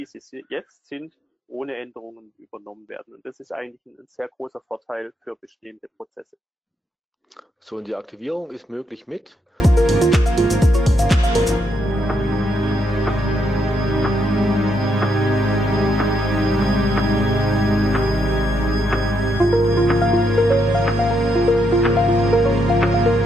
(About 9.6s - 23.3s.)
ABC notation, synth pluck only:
X:1
M:4/4
L:1/16
Q:1/4=123
K:Ab
V:1 name="Synth pluck"
F B z F z f F z B d z f z f B z | z16 | z16 | z16 |
z16 | F B z F z f F z B d z f z f B z | F B z F z f F z B d z f z f B z |]